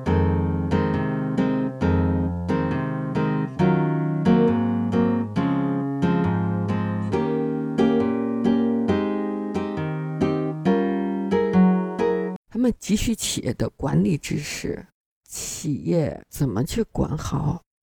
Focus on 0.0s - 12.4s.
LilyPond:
\new Staff \with { instrumentName = "Nylon-string guitar" } { \time 4/4 \key f \minor \tempo 4 = 136 << { <ees aes c'>4. <ees aes c'>4. <ees aes c'>8 r8 | <ees aes c'>4 r8 <ees aes c'>4. <ees aes c'>8 r8 | <ges des' f'>4. <ges bes c'>4. <ges bes c'>8 r8 | <f aes c'>4 r8 <f aes c'>4. <f aes c'>4 |
<bes des' g'>4. <bes des' g'>4. <bes des' g'>4 | <c' ees' g'>4. <c' ees' g'>4. <c' ees' g'>8 r8 | <des' f' bes'>4. <e' aes' bes'>4. <fes' aes' bes'>8 r8 | } \\ { f,2 c2 | f,2 c2 | ees2 aes,2 | des2 aes,2 |
ees2 bes,2 | aes2 ees2 | g2 ges2 | } >> }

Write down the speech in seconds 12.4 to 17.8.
他们急需企业的管理知识，企业怎么去管好？